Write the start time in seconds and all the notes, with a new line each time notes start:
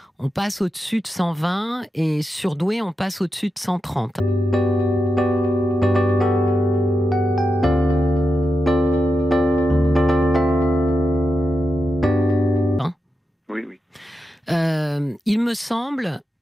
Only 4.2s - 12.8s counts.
Already playing: G2 B3 F#4 G4 D5
4.53 B3 F#4 G4 D5
5.17 B3 F#4 G4 D5
5.82 G2 B3 F#4 G4 D5
5.95 B3 F#4 G4 D5
6.21 B3 F#4 G4 A4
7.12 F#5
7.38 G5
7.63 D2 D3 C4 F4 A4 D5 F5
8.66 C4 F4 A4 D5
9.31 C4 F4 A4 D5
9.70 D2 D3
9.95 C4 F4 A4 D5
10.09 C4 F4 A4 D5
10.35 C4 F4 A4 E5
12.03 G2 B3 D4 F#4 G4 D5